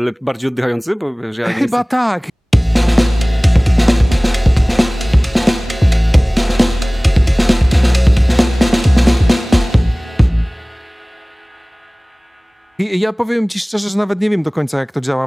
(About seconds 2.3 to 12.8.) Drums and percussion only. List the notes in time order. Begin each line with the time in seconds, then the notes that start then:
2.53 kick, ride
2.75 snare, ride
2.87 snare
2.98 snare, ride
3.21 ride
3.44 ride
3.56 kick
3.66 ride
3.78 snare
3.88 snare, ride
4.00 kick
4.11 snare, ride
4.24 snare
4.34 ride
4.46 kick
4.57 kick, ride
4.69 snare
4.79 snare, ride
5.01 ride
5.13 kick
5.24 ride
5.35 snare
5.47 snare, ride
5.70 ride
5.92 ride
6.14 kick, ride
6.36 snare, ride
6.49 snare
6.59 snare, ride
6.82 ride
7.04 ride
7.16 kick
7.27 ride
7.39 snare
7.49 snare, ride
7.61 kick
7.71 snare, ride
7.83 snare
7.95 ride
8.07 kick
8.16 kick, ride
8.29 snare
8.39 snare, ride
8.61 snare, ride
8.73 snare, ride
8.84 ride
8.96 snare
9.07 snare, ride
9.29 snare, ride
9.52 snare, ride
9.74 kick
10.19 kick